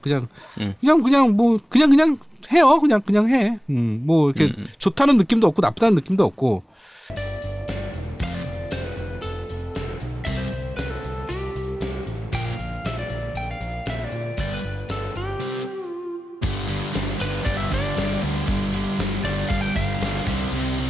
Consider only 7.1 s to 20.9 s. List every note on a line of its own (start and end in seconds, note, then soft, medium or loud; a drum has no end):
7.16 7.35 G1 medium
7.16 7.91 D5 medium
7.16 closed hi-hat medium
7.42 7.62 G1 medium
7.42 closed hi-hat medium
7.68 7.86 G1 medium
7.68 snare loud
7.68 closed hi-hat medium
7.94 8.12 E1 medium
7.94 closed hi-hat medium
8.20 8.38 F1 medium
8.20 8.42 F2 medium
8.20 8.42 C3 medium
8.20 8.42 F3 medium
8.20 8.34 F5 loud
8.20 kick loud
8.20 closed hi-hat medium
8.34 8.74 D5 medium
8.45 8.64 F1 medium
8.45 closed hi-hat medium
8.71 8.90 F1 medium
8.71 8.84 C5 medium
8.71 snare loud
8.71 closed hi-hat medium
8.84 9.22 B4 medium
8.97 9.16 F1 medium
8.97 closed hi-hat medium
9.22 9.42 F1 medium
9.22 9.96 A4 medium
9.22 closed hi-hat medium
9.49 9.68 F1 medium
9.49 closed hi-hat medium
9.75 9.94 F1 medium
9.75 snare loud
9.75 closed hi-hat medium
10.00 10.20 B1 medium
10.00 closed hi-hat medium
10.25 10.45 C2 medium
10.25 10.47 C3 medium
10.25 10.47 G3 medium
10.25 10.48 C4 loud
10.25 10.39 E5 medium
10.25 kick loud
10.25 closed hi-hat medium
10.37 10.76 C5 medium
10.52 10.71 C2 medium
10.52 closed hi-hat medium
10.77 10.96 C2 medium
10.77 10.90 B4 medium
10.77 snare loud
10.77 closed hi-hat medium
10.90 11.31 A4 medium
11.04 11.23 C2 medium
11.04 closed hi-hat medium
11.29 11.48 C2 medium
11.29 12.03 G4 medium
11.29 closed hi-hat medium
11.55 11.74 C2 medium
11.55 closed hi-hat medium
11.80 11.99 C2 medium
11.80 snare loud
11.80 closed hi-hat medium
12.07 12.25 A1 medium
12.07 closed hi-hat medium
12.32 12.51 A#1 medium
12.32 12.53 A#2 medium
12.32 12.53 F3 medium
12.32 12.54 A#3 medium
12.32 12.45 G5 loud
12.32 kick loud
12.32 closed hi-hat medium
12.45 12.85 F5 medium
12.59 12.77 A#1 medium
12.59 closed hi-hat medium
12.84 13.03 A#1 medium
12.84 12.97 E5 loud
12.84 snare loud
12.84 closed hi-hat medium
12.99 13.34 D5 medium
13.10 13.28 A#1 medium
13.10 closed hi-hat medium
13.34 13.53 A#1 medium
13.34 13.50 G5 loud
13.34 closed hi-hat medium
13.51 13.89 F5 medium
13.60 13.79 A#1 medium
13.60 closed hi-hat medium
13.86 14.05 A#1 medium
13.86 14.04 E5 medium
13.86 snare loud
13.86 closed hi-hat medium
14.04 14.39 D5 medium
14.12 14.31 A#2 medium
14.12 closed hi-hat medium
14.37 14.56 G1 medium
14.37 14.59 G2 medium
14.37 14.59 D3 medium
14.37 14.60 G3 loud
14.37 14.53 D5 medium
14.37 kick loud
14.37 closed hi-hat medium
14.54 14.91 B4 medium
14.63 14.82 G1 medium
14.63 closed hi-hat medium
14.89 15.08 G1 medium
14.89 15.16 A4 medium
14.89 snare loud
14.89 closed hi-hat medium
15.15 15.34 G1 medium
15.15 15.85 G4 medium
15.15 closed hi-hat medium
15.40 15.61 C3 medium
15.40 15.62 G3 medium
15.40 15.62 C4 loud
15.85 16.15 F4 medium
16.42 16.80 G1 loud
16.42 16.67 G2 medium
16.42 16.68 D3 loud
16.42 16.69 G3 loud
16.42 kick loud
16.42 crash loud
16.68 16.93 G2 medium
16.68 16.93 D3 medium
16.68 16.94 G3 medium
16.68 ride medium
16.93 17.14 G1 medium
16.93 17.16 G2 medium
16.93 17.18 D3 medium
16.93 17.18 G3 medium
16.93 snare loud
16.93 ride loud
17.18 17.39 G1 medium
17.18 17.42 G2 loud
17.18 17.43 D3 loud
17.18 17.44 G3 loud
17.18 17.47 B4 medium
17.18 ride medium
17.43 17.65 G1 medium
17.43 17.69 G2 medium
17.43 17.70 D3 loud
17.43 17.71 G3 loud
17.43 17.57 D5 loud
17.43 kick loud
17.43 ride loud
17.57 17.71 E5 loud
17.70 17.90 G1 medium
17.70 17.95 G2 medium
17.70 17.96 D3 loud
17.70 17.96 G3 loud
17.70 18.20 D5 loud
17.70 kick medium
17.70 ride medium
17.96 18.16 G1 loud
17.96 18.21 G2 medium
17.96 18.22 D3 loud
17.96 18.23 G3 medium
17.96 snare loud
17.96 ride loud
18.22 18.41 D2 medium
18.22 18.47 G2 medium
18.22 18.48 D3 medium
18.22 18.49 G3 medium
18.22 ride medium
18.47 18.85 G1 loud
18.47 18.73 G2 loud
18.47 18.73 D3 loud
18.47 18.75 G3 loud
18.47 kick loud
18.47 ride loud
18.74 18.99 G2 medium
18.74 19.00 D3 medium
18.74 19.01 G3 loud
18.74 ride medium
18.99 19.17 G1 medium
18.99 19.24 G2 medium
18.99 19.24 D3 medium
18.99 19.26 G3 medium
18.99 snare loud
18.99 ride loud
19.23 19.42 G1 medium
19.23 19.50 G2 loud
19.23 19.51 D3 loud
19.23 19.53 G3 loud
19.23 19.51 D5 medium
19.23 ride medium
19.49 19.69 G1 medium
19.49 19.74 G2 medium
19.49 19.61 F5 loud
19.49 kick loud
19.49 ride loud
19.53 19.75 D3 loud
19.53 19.77 G3 loud
19.61 19.75 G5 loud
19.75 19.94 G1 medium
19.75 20.02 G2 loud
19.75 20.03 D3 loud
19.75 20.04 G3 loud
19.75 20.23 F5 medium
19.75 kick medium
19.75 ride medium
20.00 20.19 G1 loud
20.00 20.26 G2 medium
20.00 20.28 G3 loud
20.00 snare loud
20.00 ride loud
20.05 20.27 D3 medium
20.26 20.45 C2 medium
20.26 20.54 C3 loud
20.26 20.55 G3 loud
20.26 20.56 C4 loud
20.26 kick loud
20.26 ride medium
20.52 20.89 C2 loud
20.52 20.79 C3 loud
20.52 20.79 G3 medium
20.52 crash loud
20.56 20.80 C4 loud
20.78 20.90 C3 loud
20.78 20.90 G3 medium
20.78 20.90 C4 loud
20.78 ride medium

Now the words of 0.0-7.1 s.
그냥 음. 그냥 그냥 뭐 그냥 그냥 해요. 그냥 그냥 해. 음, 뭐 이렇게 좋다는 느낌도 없고 나쁘다는 느낌도 없고.